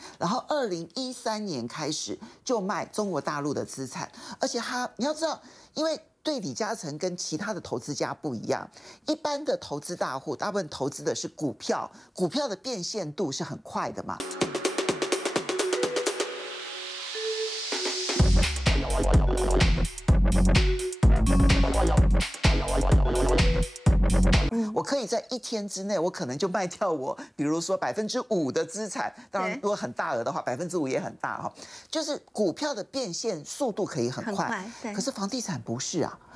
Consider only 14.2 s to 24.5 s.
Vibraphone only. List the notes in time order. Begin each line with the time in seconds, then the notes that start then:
15.49 F#4
15.60 F#4
15.73 B4
15.83 B4
17.15 A4
17.25 A4
17.72 F#4
19.27 F#4
19.38 F#4
20.56 F#4
20.69 F#4
21.27 C#4
23.05 F#4
23.16 F#4
23.29 B4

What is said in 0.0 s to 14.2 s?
然后二零一三年开始就卖中国大陆的资产，而且他你要知道，因为。对李嘉诚跟其他的投资家不一样，一般的投资大户大部分投资的是股票，股票的变现度是很快的嘛。